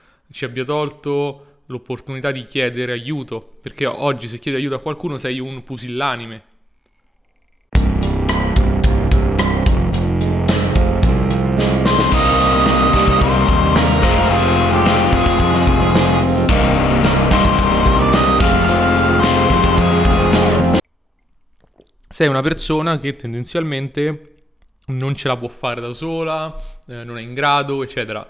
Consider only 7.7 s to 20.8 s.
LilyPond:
<<
  \new Staff \with { instrumentName = "Lead electric guitar" } { \time 4/4 \key c \minor \tempo 4 = 110 r1 | r2. r8 c''8 | ees''4 ees''4 c''4 bes'4 | aes'8. g'8. aes'2 r8 |
r4. c''16 c''4 d''16 ees''8 f''8 | f''4 c''4 aes'4. r8 | }
  \new Staff \with { instrumentName = "Steel-string acoustic guitar" } { \clef bass \time 4/4 \key c \minor c,8 g8 bes8 c8 bes8 c8 g8 f,8 | f,8 aes8 c'8 f8 c'8 f8 aes8 c'8 | <c, g, c g bes ees'>8 <c g bes ees'>16 <c g bes ees'>16 <c, g, c g bes ees'>8 <c g bes ees'>8. <c g bes ees'>16 <c g bes ees'>16 <c g bes ees'>16 <c, g, c g bes ees'>8 <f, c f aes c' f'>16 <f aes c' f'>16 | <f, c f aes c' f'>8 <f aes c' f'>16 <f aes c' f'>16 <f, c f aes c' f'>8 <f aes c' f'>8. <f aes c' f'>16 <f aes c' f'>16 <f aes c' f'>16 <f, c f aes c' f'>8 <f aes c' f'>16 <f aes c' f'>16 |
<c, g, c g bes ees'>8 <c g bes ees'>16 <c g bes ees'>16 <c, g, c g bes ees'>8 <c g bes ees'>8. <c g bes ees'>16 <c g bes ees'>16 <c g bes ees'>16 <c, g, c g bes ees'>8 <f, c f aes c' f'>16 <f aes c' f'>16 | <f, c f aes c' f'>8 <f aes c' f'>16 <f aes c' f'>16 <f, c f aes c' f'>8 <f aes c' f'>8. <f aes c' f'>16 <f aes c' f'>16 <f aes c' f'>16 <f, c f aes c' f'>8 <f aes c' f'>16 <f aes c' f'>16 | }
  \new Staff \with { instrumentName = "Overdriven electric guitar" } { \clef bass \time 4/4 \key c \minor r1 | r1 | <c, g, c g bes ees'>4. <c, g, c g bes ees'>2 <f, c f aes c' f'>8~ | <f, c f aes c' f'>4 <f, c f aes c' f'>2~ <f, c f aes c' f'>8 r8 |
<c, g, c g bes ees'>4. <c, g, c g bes ees'>2 <f, c f aes c' f'>8~ | <f, c f aes c' f'>4 <f, c f aes c' f'>2~ <f, c f aes c' f'>8 r8 | }
  \new Staff \with { instrumentName = "Fingered electric bass" } { \clef bass \time 4/4 \key c \minor c,,4. c,,8 c,,8 c,,4 f,,8 | f,,4. f,,8 c,2 | c,4. c,16 c,16 c,8 ees,4 f,,8~ | f,,4. f,,16 f,,16 f,8 f,,4. |
c,,4. c,,16 c,,16 c,,8 c,4 f,,8~ | f,,4. f,,16 f,,16 f,8 f,,4. | }
  \new DrumStaff \with { instrumentName = "Drums" } \drummode { \time 4/4 <hh bd>8 hh8 <hh ss>8 <hh bd>8 <hh bd>8 <hh bd>8 <hh ss>8 <hh bd>8 | hh8 hh8 <hh sn>8 <hh bd>8 <hh bd>8 hh8 sn8 sn16 sn16 | <cymc bd>8 hho8 <hho sn>8 <hho bd>16 bd16 <hho bd>8 <hho bd>8 <hho sn>8 <hho bd>8 | hho8 hho8 <hho sn>8 <hho bd>16 bd16 <hho bd>16 sn16 <hho bd>8 <hho sn>8 hho8 |
<hho bd>8 hho8 <hho sn>8 <hho bd>16 bd16 <hho bd>8 <hho bd>8 <hho sn>8 <hho bd>8 | hho8 hho8 <hho sn>8 <hho bd>16 bd16 <hho bd>8 <hho bd>8 <hho sn>8 tommh16 sn16 | }
>>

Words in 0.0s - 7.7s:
ci abbia tolto l'opportunità di chiedere aiuto, perché oggi se chiedi aiuto a qualcuno sei un pusillanime,